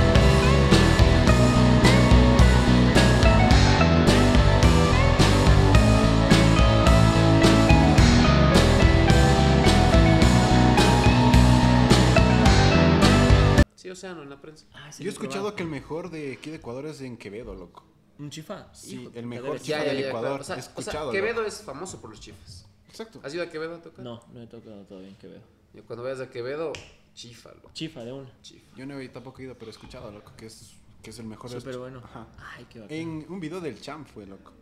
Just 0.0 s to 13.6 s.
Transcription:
Already playing: E3 G3 B3 E4 E5
0.14 C#2 E3 G3 B3 E4 C#5, kick, open hi-hat
0.42 C#2 G3 B3 E4 C#5
0.71 E1 E3 G3 B3 E4, snare, open hi-hat
0.98 E1 G3 B3 E4, kick
1.26 B1 B2 F#3 A3 D#4 D#5, kick, open hi-hat
1.54 B1 F#3 A3 D#4
1.82 B1 B2 F#3 A3 D#4 C#5, snare, open hi-hat
2.09 B1 F#3 A3 D#4, kick
2.37 B1 B2 F#3 A3 D#4, kick, open hi-hat
2.41 B4
2.66 B1 F#3 A3 D#4
2.94 B1 B2 F#3 A3 D#4 C#5, snare, open hi-hat
3.21 G#1 F#3 A3 D#4, kick
3.25 E5
3.39 F#5
3.50 G1 G2 D3 G3 B3 D4 G5, kick, crash
3.78 E2 G3 B3 D4 E5
4.06 G1 D3 G3 B3 D4 E5, snare, open hi-hat
4.35 G1 G3 B3 D4, kick
4.62 E2 G2 D3 G3 B3 D4 D5, kick, open hi-hat
4.90 E1 G3 B3 D4 C#5
5.18 G1 D3 G3 B3 D4, snare, open hi-hat
5.46 G1 G3 B3 D4, kick
5.73 A1 A2 E3 A3 C#4 E4 D#5, kick, open hi-hat
6.01 A1 A3 C#4 E4
6.30 A1 E3 A3 C#4 E4 C#5, snare, open hi-hat
6.56 A1 C#4 E4 D#5, kick
6.61 A3
6.85 A1 A2 E3 A3 C#4 E4 E5, kick, open hi-hat
7.13 A1 A3 C#4 E4
7.41 A1 E3 A3 C#4 E4 E5, snare, open hi-hat
7.69 D#2 A3 C#4 E4 G#5, kick
7.82 F#5
7.96 E1 E3 G3 B3 E4 E5, kick, crash
8.25 C#2 G3 B3 E4 D#5
8.52 E1 E3 G3 C#5, snare, open hi-hat
8.56 B3 E4
8.80 E1 B3 E4 E5, kick
8.85 G3
9.08 C#2 E3 G3 B3 G5, kick, open hi-hat
9.12 E4
9.37 C#2 G3 B3 E4
9.64 E1 E3 G3 B3 E4 F#5, snare, open hi-hat
9.92 A1 G3 B3 E4 E5, kick
10.06 F#5
10.21 B1 B2 F#3 A3 D#4, kick, open hi-hat
10.49 B1 F#3 A3 D#4
10.77 B1 B2 F#3 A3 D#4 G#5, snare, open hi-hat
11.04 B1 A3 D#4 A5, kick
11.08 F#3
11.32 B1 B2 F#3 A3 D#4, kick, open hi-hat
11.60 B1 F#3 A3 D#4
11.81 G#5
11.89 B1 B2 F#3 A3 D#4, snare, open hi-hat
12.16 B1 F#3 A3 D#4 E5, kick
12.30 F#5
12.45 G1 G2 D3 G3 B3 D4 G5, kick, crash
12.72 E2 B3 D4 E5
12.77 G3
13.02 G1 D3 G3 B3 D4 E5, snare, open hi-hat
13.29 G1 G3 B3 D4, kick
13.47 D5
13.57 E2 G2 D3 G3 D5, kick, open hi-hat

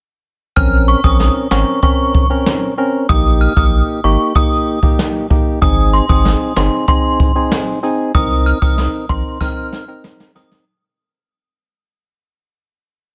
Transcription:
0.56 A#1 C4 C#4 A#4 F6, kick
0.88 C#6
1.04 A#1 C4 C#4 A#4 D#6, kick
1.20 snare
1.51 G#1 C4 C#4 A#4 C#6, cross-stick, snare
1.83 C4 C#4 A#4 C#6, kick
2.15 kick
2.30 C4 C#4 A#4
2.46 cross-stick, snare
2.78 C4 C#4 A#4
3.09 A#1 A#3 D#4 G4 D#6, kick
3.41 F6
3.56 A#1 A#3 D#4 G4 D#6, kick
4.04 G#1 A#3 D#4 G4 C#6
4.35 A#3 D#4 G4 D#6, kick
4.83 A#3 D#4 G4, kick
4.99 cross-stick, snare
5.30 A#3 D#4 G4, kick
5.61 G#1 C4 D#4 G#4 D#6, kick, closed hi-hat
5.93 C6, closed hi-hat
6.09 G#1 C4 D#4 G#4 D#6, kick
6.25 snare, closed hi-hat
6.56 G1 C4 D#4 G#4 C6, cross-stick, snare, closed hi-hat
6.88 C4 D#4 G#4 C6, kick, closed hi-hat
7.20 kick, closed hi-hat
7.35 C4 D#4 G#4
7.51 cross-stick, snare, closed hi-hat
7.83 C4 D#4 G#4, closed hi-hat
8.14 C2 C4 D#4 A#4 D#6, kick, closed hi-hat
8.46 F6, closed hi-hat
8.62 C2 C4 D#4 A#4 D#6, kick
8.78 snare, closed hi-hat
9.09 A#1 C4 D#4 A#4 C6, kick, closed hi-hat
9.41 C4 D#4 A#4 F6, kick, snare
9.73 snare
9.88 C4 D#4 A#4
10.04 snare
10.20 snare
10.35 C4 D#4 A#4 D#6, snare
10.51 snare

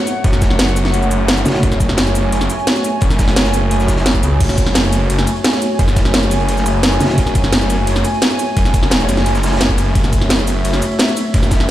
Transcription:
Already playing: A3 F#4 C#5 F#5
0.07 closed hi-hat, cabasa
0.24 F#1, kick, closed hi-hat
0.33 snare, cabasa
0.42 kick, snare, closed hi-hat, cabasa
0.50 snare
0.59 F#1, snare, closed hi-hat
0.68 cabasa
0.76 closed hi-hat, cabasa
0.85 snare, closed hi-hat
0.94 closed hi-hat
1.02 cabasa
1.11 closed hi-hat, cabasa
1.28 snare, closed hi-hat
1.37 cabasa
1.45 F#1, snare, closed hi-hat, cabasa
1.50 snare, closed hi-hat
1.55 snare, closed hi-hat
1.63 F#1 G#5, kick, closed hi-hat
1.72 snare, cabasa
1.80 kick, closed hi-hat, cabasa
1.89 snare
1.97 F#1, snare, closed hi-hat
2.06 cabasa
2.15 closed hi-hat, cabasa
2.32 F#1, closed hi-hat
2.41 snare, closed hi-hat, cabasa
2.50 closed hi-hat, cabasa
2.59 closed hi-hat
2.67 snare, closed hi-hat
2.76 snare, cabasa
2.84 closed hi-hat, cabasa
3.01 F#1, kick, closed hi-hat
3.10 snare, closed hi-hat, cabasa
3.19 kick, snare, closed hi-hat, cabasa
3.27 snare, closed hi-hat
3.36 F#1, snare, closed hi-hat
3.45 snare, closed hi-hat, cabasa
3.54 closed hi-hat, cabasa
3.71 F#1, closed hi-hat
3.80 snare, cabasa
3.88 kick, snare, closed hi-hat, cabasa
3.97 snare, closed hi-hat
4.06 snare, closed hi-hat
4.14 kick, cabasa
4.23 C#2, closed hi-hat, cabasa
4.40 F#1 G#5, kick, closed hi-hat, crash, ride
4.49 snare, cabasa
4.58 kick, closed hi-hat, ride, cabasa
4.67 snare
4.74 F#1, snare, closed hi-hat, ride
4.84 cabasa
4.92 closed hi-hat, ride, cabasa
5.10 F#1, closed hi-hat, ride
5.19 snare, closed hi-hat, cabasa
5.27 closed hi-hat, ride, cabasa
5.36 closed hi-hat
5.44 snare, closed hi-hat, ride
5.53 snare, cabasa
5.62 closed hi-hat, ride, cabasa
5.79 F#1, kick, closed hi-hat, ride
5.88 snare, closed hi-hat, cabasa
5.97 kick, snare, closed hi-hat, ride, cabasa
6.05 snare
6.14 F#1, snare, closed hi-hat, ride
6.23 cabasa
6.31 closed hi-hat, ride, cabasa
6.40 closed hi-hat
6.49 closed hi-hat, ride
6.57 snare, cabasa
6.66 closed hi-hat, ride, cabasa
6.83 snare, closed hi-hat, ride
6.92 cabasa
7.00 F#1, snare, closed hi-hat, ride, cabasa
7.05 snare, closed hi-hat
7.09 snare, closed hi-hat
7.18 F#1, kick, closed hi-hat, ride
7.27 snare, cabasa
7.35 kick, closed hi-hat, ride, cabasa
7.44 snare
7.52 F#1, snare, closed hi-hat, ride
7.61 cabasa
7.70 closed hi-hat, ride, cabasa
7.87 F#1, closed hi-hat, ride
7.96 snare, cabasa
8.05 closed hi-hat, ride, cabasa
8.14 closed hi-hat
8.22 snare, closed hi-hat, ride
8.31 snare, cabasa
8.39 closed hi-hat, ride, cabasa
8.57 F#1, kick, closed hi-hat, ride
8.65 snare, closed hi-hat, cabasa
8.74 kick, closed hi-hat, ride, cabasa
8.82 snare
8.91 E1, snare, closed hi-hat, ride
9.00 cabasa
9.09 F#1, closed hi-hat, ride, cabasa
9.17 snare
9.26 closed hi-hat, ride
9.35 snare, cabasa
9.43 snare, closed hi-hat, ride, cabasa
9.47 snare, closed hi-hat
9.52 snare, closed hi-hat
9.56 snare, closed hi-hat
9.60 F#1, snare, closed hi-hat, ride
9.69 kick, cabasa
9.78 closed hi-hat, ride, cabasa
9.95 F#1 E5, kick, closed hi-hat, ride
10.04 snare, cabasa
10.13 kick, closed hi-hat, ride, cabasa
10.21 snare
10.29 F#1, snare, closed hi-hat, ride
10.39 cabasa
10.47 closed hi-hat, ride, cabasa
10.64 F#1, closed hi-hat, ride
10.73 snare, closed hi-hat, cabasa
10.82 closed hi-hat, ride, cabasa
10.91 closed hi-hat
10.99 snare, closed hi-hat, ride
11.08 snare, cabasa
11.17 closed hi-hat, ride, cabasa
11.34 F#1, kick, closed hi-hat, ride
11.43 snare, cabasa
11.51 kick, snare, closed hi-hat, ride, cabasa
11.60 snare

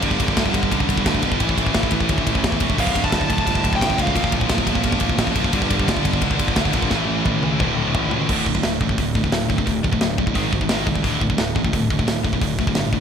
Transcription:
0.02 G1 G2 D3 G3, kick, ride
0.10 G2 D3, kick
0.18 G1 G2 D3, kick, ride
0.25 G2 D3, kick
0.32 G2 D3
0.37 G1, kick, snare, ride
0.41 G2 D3
0.46 G2 D3, kick
0.54 G1 G2 D3, kick, ride
0.63 G2 D3, kick
0.71 C#2 G2 D3, kick, ride
0.78 G2 D3, kick
0.86 G1 G2 D3, kick, ride
0.95 G2 D3, kick
1.01 G2 D3
1.06 D2 G2, kick, snare, ride
1.10 D3
1.15 G2 D3, kick
1.23 G1 G2 D3 G3, kick, ride
1.32 G2 D3, kick
1.40 A1 A2 E3 A3, kick, ride
1.47 A2 E3, kick
1.55 A1 A2 E3, kick, ride
1.62 A2 E3
1.66 A2, kick
1.72 A1 E3, kick, snare, ride
1.78 A2 E3
1.83 A2 E3, kick
1.91 A1 A2, kick, ride
1.95 E3
2.01 A2 E3, kick
2.08 D2 A2 E3, kick, ride
2.15 A2 E3, kick
2.24 A1 A2 E3, kick, ride
2.32 A2 E3, kick
2.39 A2 E3
2.43 E2 A2, kick, snare, ride
2.48 E3, kick
2.54 A2 E3
2.60 E1 A2 A3, kick, ride
2.64 E3
2.69 A2 E3, kick
2.77 D1 D2 A2 D3 F5, kick, crash
2.85 D2 A2, kick
2.92 D1 D2 A2, kick, ride
3.00 D2 A2 A5, kick
3.07 D2 A2
3.12 D1 D2 A2, kick, snare, ride
3.21 D2 A2, kick
3.29 D1 D2 A2 A5, kick, ride
3.38 D2 A2, kick
3.47 G1 D2 A2, kick, ride
3.54 D2 A2, kick
3.62 D1 D2 A2, kick, ride
3.70 D2 A2, kick
3.76 D2 A2 G5
3.81 A1 D2, kick, snare, ride
3.85 A2
3.90 D2 A2, kick
3.98 C#2 D2 A2 D3 F5, kick, ride
4.07 D2 A2, kick
4.15 D1 A#2 F3 A#3, kick, ride
4.23 A#2 F3, kick
4.31 D1 A#2 F3, kick, ride
4.38 A#2 F3, kick
4.45 A#2 F3
4.49 D1 A#2, kick, snare, ride
4.54 F3, kick
4.61 A#2 F3
4.67 D1 A#2 F3, kick, ride
4.75 A#2 F3, kick
4.83 G1 A#2 F3, kick, ride
4.92 A#2 F3, kick
4.99 D1 A#2 F3, kick, ride
5.06 A#2 F3, kick
5.14 A1 A#2 F3
5.18 A#2 F3, kick, snare, ride
5.27 A#2 F3, kick
5.35 F#1 A#2 F3 A#3, kick, ride
5.44 A#2 F3, kick
5.53 G1 G2 D3, kick, ride
5.57 G3
5.61 G2 D3, kick
5.68 G1 G2 D3, kick, ride
5.76 G2 D3, kick
5.83 G2 D3
5.88 G1, kick, snare, ride
5.92 G2 D3
5.97 G2 D3, kick
6.05 G1 G2 D3, kick, ride
6.13 G2 D3, kick
6.21 C#2 G2 D3, kick, ride
6.29 G2 D3, kick
6.37 G1 G2 D3, kick, ride
6.45 G2 D3, kick
6.52 G2 D3, snare, ride
6.56 D2, kick
6.61 G2 D3
6.65 G2 D3, kick
6.73 A#1 G2 D3 G3, kick, ride
6.82 G2 D3, kick
6.90 A1 A2 E3 A3, kick, snare
6.98 A2 E3
7.05 A1 A2 E3
7.14 A2 E3
7.21 A2 E3
7.25 A1 E3, kick, high tom
7.30 A2
7.36 A2 E3
7.42 C#2 A2 E3, high tom
7.51 A2 E3
7.60 D1 D2 A2 D3, kick, mid tom
7.67 D2 A2
7.75 D1 D2 A2
7.83 D2 A2
7.89 D2 A2
7.95 A1 D2, kick, floor tom
7.99 A2
8.05 D2 A2
8.11 C#2 D2 A2, floor tom
8.20 D2 A2
8.28 D1 D2 A2 D3, kick, crash
8.46 D2 A2, kick
8.55 D2 A2, kick
8.63 D1 D2 A2, snare, open hi-hat
8.80 A1 D2 A2, kick
8.89 D2 A2, kick
8.98 D1 D2 A2, kick, open hi-hat
9.15 D2 A2, kick
9.24 D2 A2, kick
9.31 D1 D2 A2, snare, open hi-hat
9.49 D2 A2, kick
9.57 D2 A2, kick
9.66 D1 D2 A2, kick, open hi-hat
9.83 D1 D2 A2, kick
9.92 D2 A2, kick
10.00 D1 D2 A2, snare, open hi-hat
10.18 D2 A2, kick
10.26 D2 A2, kick
10.34 G#1 G#2 D#3 G#3, kick, open hi-hat
10.52 G#1 G#2 D#3, kick
10.61 G#2 D#3, kick
10.69 G#1 G#2 D#3 G#3, snare, open hi-hat
10.87 C2 G#2 D#3, kick
10.95 G#2 D#3, kick
11.03 D1 D2 A2 D3, kick, open hi-hat
11.21 D2 A2, kick
11.30 D2 A2, kick
11.38 D1 D2 A2, snare, open hi-hat
11.56 A1 D2 A2, kick
11.64 D2 A2, kick
11.73 D1 D2 A2, kick, open hi-hat
11.90 D2 A2, kick
11.98 D2 A2, kick
12.06 D1 D2 A2, snare, open hi-hat
12.23 D2 A2, kick
12.33 D2 A2, kick
12.41 D1 D2 A2, kick, open hi-hat
12.59 D1 D2 A2, kick
12.67 D2 A2, kick
12.75 G1 D2 A2, snare, open hi-hat
12.93 D2 A2, kick

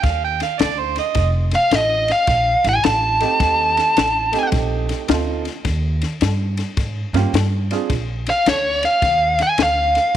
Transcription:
0.03 D#2 F5, kick, snare, ride
0.24 G5
0.40 F5, snare, ride
0.59 D2 D5, snare, ride
0.79 C5
0.96 D#5, snare, ride
1.15 F1, kick, snare, ride
1.51 F5, snare, ride
1.71 A1, snare, ride
1.75 D#5
2.08 F5, snare, ride
2.27 A#1, kick, snare, ride
2.64 A1, snare, ride
2.69 G#5
2.84 A1 A5, snare, ride
3.20 A3 C4 D#4 G4, snare, ride
3.40 D#2, kick, snare, ride
3.77 snare, ride
3.97 A1, snare, ride
4.32 A3 C4 D#4 G4, snare, ride
4.52 A#1, kick, snare, ride
4.89 snare, ride
5.08 D2 A3 C4 D#4 F4, snare, ride
5.45 snare, ride
5.65 D#2, kick, snare, ride
6.02 snare, ride
6.21 G2, snare, ride
6.57 snare, ride
6.77 G#2, kick, snare, ride
7.13 G2 A#3 C#4 F4 G4, snare, ride
7.33 G2, snare, ride
7.71 C4 D4 F4 G#4, snare, ride
7.90 A#1, kick, snare, ride
8.27 F5, snare, ride
8.46 D2 C#5, snare, ride
8.83 F5, snare, ride
9.02 D#2, kick, snare, ride
9.39 G#5, snare, ride
9.58 D2, snare, ride
9.63 F5
9.95 snare, ride

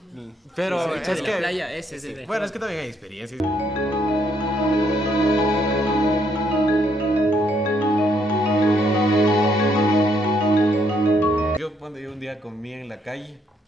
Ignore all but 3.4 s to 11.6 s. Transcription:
3.43 C#2 E4 B4 G#5
3.60 C#5
3.76 C#4 G#4
3.92 D#4 G#5
4.08 D#5
4.41 E4 G#5
4.57 D#4 D#5
4.73 G#4
4.89 C#5
5.06 D#4 E5
5.22 G#4 D#5
5.38 G#5
5.54 C#5
5.70 C#4 G#4
5.87 D#4 G#5
6.03 D#5
6.35 E4 G#5
6.52 D#4 D#5
6.68 G#4
6.84 C#5
7.00 D#4 E5
7.16 G#4 D#5
7.32 G#2 F#4 B4 G#5
7.49 C#5
7.65 C#4 G#4
7.81 D#4 G#5
7.98 D#5
8.30 F#4 G#5
8.46 D#4 D#5
8.62 G#4
8.78 C#5
8.94 D#4 F#5
9.11 G#4 D#5
9.27 G#5
9.43 C#5
9.59 C#4 G#4
9.76 D#4 G#5
9.92 D#5
10.24 F#4 G#5
10.41 D#4 D#5
10.57 G#4
10.73 C#5
10.90 D#4 F#5
11.06 G#4 D#5
11.22 D#2 F#4 A#4 C#6
11.38 D#5

